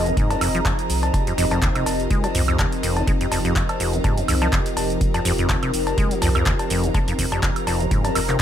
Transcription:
Already playing: F1 F3 C4 D#4 F4 G#4 A#4 D#5 A#5
0.06 D#2, closed hi-hat, shaker
0.17 G#2, kick, closed hi-hat, shaker
0.30 F2, closed hi-hat, cowbell, shaker
0.41 F1 F2, open hi-hat, high woodblock, shaker
0.55 F3, closed hi-hat, shaker
0.65 F2, kick, clap, closed hi-hat, cowbell, shaker
0.79 closed hi-hat, shaker
0.90 C2, open hi-hat, shaker
1.03 closed hi-hat, cowbell, shaker
1.14 G4, kick, closed hi-hat, cowbell, shaker
1.27 F2, closed hi-hat, shaker
1.38 F1 F2, open hi-hat, shaker
1.51 F2, closed hi-hat, cowbell, shaker
1.62 D#2, kick, clap, closed hi-hat, shaker
1.75 C3, closed hi-hat, high woodblock
1.86 F1, open hi-hat, cowbell, shaker
2.00 closed hi-hat, shaker
2.11 G#3, kick, closed hi-hat, shaker
2.24 F3, closed hi-hat, cowbell, shaker
2.35 C2 F2, open hi-hat, shaker
2.48 F2, closed hi-hat, high woodblock, shaker
2.59 D#2, kick, clap, closed hi-hat, cowbell, shaker
2.72 closed hi-hat, shaker
2.83 F1 F2, open hi-hat, shaker
2.97 D#2, closed hi-hat, cowbell, shaker
3.07 G#3, kick, closed hi-hat, shaker
3.21 F2, closed hi-hat, shaker
3.31 F1 F2, open hi-hat, cowbell, shaker
3.45 F2, closed hi-hat, shaker
3.56 F2, kick, clap, closed hi-hat, shaker
3.69 closed hi-hat, cowbell, high woodblock
3.80 F1 F2, open hi-hat, shaker
3.93 D#2, closed hi-hat, shaker
4.04 G#2, kick, closed hi-hat, cowbell, shaker
4.17 F2, closed hi-hat, shaker
4.28 C2 F2, open hi-hat, high woodblock, shaker
4.42 F3, closed hi-hat, cowbell, shaker
4.53 F2, kick, clap, closed hi-hat, shaker
4.66 closed hi-hat, shaker
4.77 F1, open hi-hat, cowbell, shaker
4.90 closed hi-hat, shaker
5.01 kick, closed hi-hat, shaker
5.14 F2, closed hi-hat, cowbell, shaker
5.25 F1 F2, open hi-hat, shaker
5.38 F2, closed hi-hat, shaker
5.49 D#2, kick, clap, closed hi-hat, cowbell, shaker
5.63 C3, closed hi-hat, high woodblock
5.74 F1, open hi-hat, shaker
5.87 closed hi-hat, cowbell, shaker
5.98 G#3, kick, closed hi-hat, shaker
6.11 F3, closed hi-hat, shaker
6.22 C2 F2 A#5, open hi-hat, cowbell, shaker
6.35 F2, closed hi-hat, high woodblock, shaker
6.46 D#2, kick, clap, closed hi-hat, shaker
6.59 closed hi-hat, cowbell, shaker
6.70 F1 F2, open hi-hat, shaker
6.84 D#2, closed hi-hat, shaker
6.94 G#3, kick, closed hi-hat, cowbell, shaker
7.08 F2, closed hi-hat, shaker
7.19 F1 F2, kick, open hi-hat, shaker
7.32 F2, closed hi-hat, cowbell, shaker
7.43 F2, kick, clap, closed hi-hat, shaker
7.56 closed hi-hat, high woodblock, shaker
7.67 F1 F2 D5, open hi-hat, cowbell, shaker
7.80 D#2, closed hi-hat, shaker
7.91 G#2, kick, closed hi-hat, shaker
8.04 F2, closed hi-hat, cowbell, shaker
8.15 F1 F2, open hi-hat, high woodblock, shaker
8.29 C3, clap, closed hi-hat, shaker

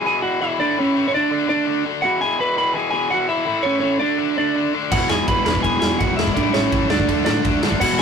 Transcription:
0.04 E2 B2 E3 G#4 G#5
0.22 E2 B2 E3 F#4 F#5
0.40 E2 B2 E3 E4 E5
0.59 A2 E3 A3 D4 D5
0.77 A2 E3 A3 C#4 C#5
0.95 A2 E3 A3
1.08 C#5
1.12 D3 A3 D4 D5
1.17 D4
1.31 D3 A3 D4
1.47 D3 A3 D4 D5
1.66 D3 A3 D4
1.85 D3 A3 D4
2.02 E2 B2 E3 F#4 F#5
2.21 E2 B2 E3 G#4 G#5
2.39 E2 B2 E3 B4 B5
2.56 E2 B2 E3 B4 B5
2.74 E2 B2 E3 G#4 G#5
2.91 E2 B2 E3 G#4 G#5
3.10 E2 B2 E3 F#4 F#5
3.28 E2 B2 E3 E4 E5
3.45 A2 E3 A3
3.63 A2 E3 A3 C#4 C#5
3.80 A2 E3 C#4 C#5
3.84 A3
3.99 D3 A3 D4 D5
4.18 D3 A3 D4
4.36 D3 A3 D4 D5
4.55 D3 A3 D4
4.73 D3 A3 D4
4.91 E1 E2 B2 E3 F#4 F#5, kick, crash
5.09 E1 E2 B2 E3 G#4 G#5, snare
5.28 B1 E2 B2 E3 B4 B5, kick, ride
5.45 E1 E2 B2 E3 B4 B5, snare
5.55 kick
5.63 E1 E2 B2 E3 G#4 G#5, kick, ride
5.79 E1 E2 G#4 G#5, snare
5.83 B2 E3
5.99 E1 E2 B2 E3 F#4 F#5, kick, ride
6.17 E1 E2 B2 E3 E4 E5, snare
6.27 kick
6.34 A1 A2 E3 A3 D4 D5, kick, ride
6.53 A1 A2 E3 A3 C#4 C#5, snare
6.71 A1 A2 E3 A3, kick, ride
6.90 D2 D3 A3 D4 D5, snare
7.00 kick
7.09 D2 D3 A3 D4, kick, ride
7.25 A2 D3 A3 D4 D5, snare
7.44 D2 D3 A3 D4, kick, ride
7.63 D3 A3 D4, snare
7.72 kick
7.80 E1 E2 B2 E3 F#4 F#5, kick, crash
7.98 E2 B2

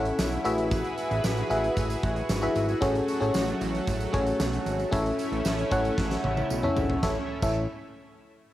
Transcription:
Already playing: A1 A3 C#4 E4 A4 C#5 E5 F#5
0.05 closed hi-hat
0.19 B1, snare, tambourine
0.32 closed hi-hat
0.44 A1 E4 F#4 G#4 B4 E5, closed hi-hat, tambourine
0.58 closed hi-hat
0.71 kick, closed hi-hat, tambourine
0.84 closed hi-hat
0.98 closed hi-hat, tambourine
1.11 A1, closed hi-hat, tambourine
1.24 A1, snare, tambourine
1.37 closed hi-hat
1.49 A1 E4 F#4 G#4 B4 E5, closed hi-hat, tambourine
1.64 closed hi-hat
1.77 A1, kick, closed hi-hat, tambourine
1.90 closed hi-hat, tambourine
2.03 A1, kick, closed hi-hat
2.16 closed hi-hat
2.29 G#1, snare, tambourine
2.42 E4 F#4 G#4 B4 E5, closed hi-hat
2.55 G#1, closed hi-hat, tambourine
2.69 closed hi-hat, tambourine
2.81 A1 F#3 A3 C#4 F#4 G#4 A4 C#5, kick, closed hi-hat, tambourine
2.95 closed hi-hat
3.08 closed hi-hat, tambourine
3.20 A1 C#4 F#4 G#4 A4 C#5, closed hi-hat
3.34 A1, snare, tambourine
3.48 closed hi-hat
3.61 A1, closed hi-hat, tambourine
3.75 closed hi-hat
3.87 A1, kick, closed hi-hat, tambourine
4.00 closed hi-hat, tambourine
4.13 A1 C#4 F#4 G#4 A4 C#5, kick, closed hi-hat
4.26 closed hi-hat, tambourine
4.40 B1, snare, tambourine
4.53 closed hi-hat
4.66 G#1, closed hi-hat, tambourine
4.79 closed hi-hat, tambourine
4.91 A1 A3 C#4 E4 A4 C#5 E5, kick, closed hi-hat, tambourine
5.06 closed hi-hat
5.19 closed hi-hat, tambourine
5.32 A1, closed hi-hat
5.45 A1, snare, tambourine
5.58 closed hi-hat
5.71 A1 C#4 E4 A4 C#5 F#5, kick, closed hi-hat, tambourine
5.85 closed hi-hat, tambourine
5.98 A1, kick, snare, tambourine
6.11 snare, tambourine
6.24 A1, high tom
6.37 high tom, tambourine
6.50 B1, tambourine
6.63 C#4 E4 A4 C#5 E5, mid tom
6.77 G#1, floor tom, tambourine
6.90 floor tom
7.03 A1 A2 A3 C#4 E4 A4 C#5 E5, kick, snare, tambourine
7.42 A1 E4 A4 C#5 E5, kick, crash, tambourine

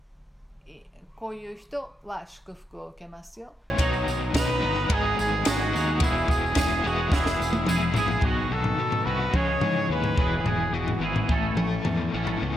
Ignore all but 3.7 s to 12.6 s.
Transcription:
Already playing: C#5
3.78 B1 B2 D#3 F#3 B3 D#4, kick, ride bell, tambourine
3.93 tambourine
4.07 B1, tambourine
4.34 B1 B2 D#3 F#3 B3 D#4, kick, snare, ride bell, tambourine
4.39 B4
4.61 G1 B2 D#3 F#3 B3 D#4
4.89 G#1 G#2 D#3 G#3 B3 D#4 G#4, kick, ride bell
4.93 G#4
5.19 G#1 G#4, tambourine
5.45 G#1 G#2 D#3 G#3 B3 D#4 F#4 G#4, snare, ride bell, tambourine
5.62 tambourine
5.71 D#2 G#2 D#3 G#3 B3 D#4 G#4
5.76 tambourine
6.00 E1 E3 G#3 B3 E4 G#4, kick, ride bell, tambourine
6.18 tambourine
6.28 E1 G#4, kick, tambourine
6.46 tambourine
6.55 E1 E3 G#3 B3 E4 G#4, kick, snare, ride bell, tambourine
6.72 tambourine
6.83 E1 E3 G#3 B3 E4 F#4 G#4, tambourine
7.11 E1 E3 G#3 B3 E4 G#4, kick, snare, tambourine
7.26 snare
7.40 E1, tambourine
7.53 high tom
7.67 E1 E3 G#3 B3 E4 G#4, mid tom, tambourine
7.94 A#1 E3 G#3 B3 E4, floor tom, tambourine
7.98 G#4
8.08 floor tom, tambourine
8.21 B1 B2 D#3 B3 F#4, kick, floor tom
8.25 C#4 F#4
8.51 B1 D#3 A4
8.64 floor tom
8.78 B2 B3
8.92 floor tom
9.06 C2 D#3 B3 C#4 F#4 B4
9.33 C#2 C#3 E3 G#3 C#4 G#4 C#5, kick, mid tom
9.61 G#2 E3, floor tom, mid tom
9.89 D#2 G#3 B4
10.04 floor tom
10.17 E1 E3 B3 E4 G#4, kick
10.44 E1 E3 G#4, floor tom
10.71 E1 E3 F#4
10.88 floor tom
10.99 G#1 E3 B3 E4
11.04 E4 G#4
11.16 floor tom
11.29 A1 E3 A3 B3 C#4 A4, kick
11.55 A1 A4, mid tom
11.85 E2 B3, floor tom, mid tom
12.13 A1 E3 B3 C#4 E4 A4
12.27 floor tom
12.42 C#2 B3

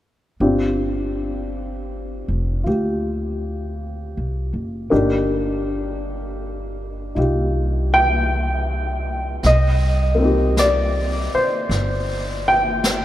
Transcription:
0.40 G1 C4 D4 F4 G4
2.28 F1
2.64 D2 F4 G4
4.17 C2
4.54 F#1
4.90 G1 A#3 D4 D#4 G4
7.15 C2 D#4 F4 G4
7.94 G5
9.43 C2 D#5, brush sweep, snare
10.15 A#3 C4
10.22 D#4 G4
10.57 D5, brush sweep, snare, hi-hat pedal
11.35 C5, muted upright bass stroke
11.69 G1, brush sweep, snare
12.48 G5
12.84 brush sweep, snare, hi-hat pedal

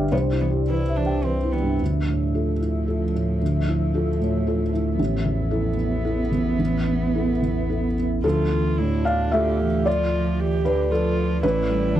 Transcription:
Already playing: G1 G2 D3 D4 G4 B4 D5 E5 F5 G5
0.11 C2 E3 B3 C5 E5
0.31 E4
0.39 E3 B3
0.50 G4
0.69 E3 E4 B4
0.88 E5
0.96 E3 D4
1.06 G5
1.22 E3 C4 B4
1.43 E4
1.52 E3 B3
1.62 G2
1.80 D2 F3 A3 E5
2.08 A2
2.34 F4 A4
2.61 E4
2.88 F4 A4
3.14 A2
3.40 D2
3.67 E4
3.94 F4 A4
4.20 A2
4.47 F4 A4
4.73 E4
4.99 A1 B3 E4
5.25 E2
5.51 E4 A4
5.78 B3
6.05 E4 A4
6.31 E2
6.59 A1
6.87 B3
7.15 E4 A4
7.42 E2
7.69 E4 A4
7.97 B3
8.23 D2 F3 A3 F4 A4 D5
8.50 E3
8.78 A2 D3 E4
9.05 D4 F5
9.32 D3 A3 F4 G4 A4 E5
9.60 E3
9.86 F3 F4 D5
10.14 F3
10.40 E3 G4
10.65 D3 B4
10.91 F3 F4 A4
11.43 A1 E3 E4 B4
11.70 G3
11.95 E2 D4

